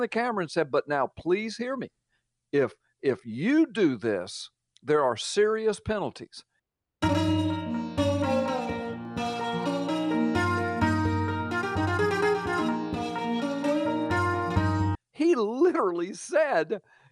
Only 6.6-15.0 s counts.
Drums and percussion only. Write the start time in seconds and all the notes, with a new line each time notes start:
7.03 tabla na, tabla ge
7.27 tabla ge
7.50 tabla na
7.74 tabla na
7.97 tabla tin, tabla ge
8.22 tabla na
8.46 tabla na
8.70 tabla ke
8.93 tabla te
9.05 tabla te
9.17 tabla ke
9.29 tabla te
9.41 tabla na
9.64 tabla na
9.88 tabla tin
10.12 tabla na
10.35 tabla na, tabla ge
10.58 tabla te
10.82 tabla na, tabla ge
11.05 tabla ge
11.28 tabla na
11.51 tabla na
11.75 tabla tin, tabla ge
11.99 tabla na
12.22 tabla na
12.46 tabla ke
12.68 tabla na
12.93 tabla ke
13.16 tabla na
13.40 tabla na
13.63 tabla tin
13.86 tabla na
14.10 tabla na, tabla ge
14.34 tabla te
14.56 tabla na, tabla ge
14.80 tabla ge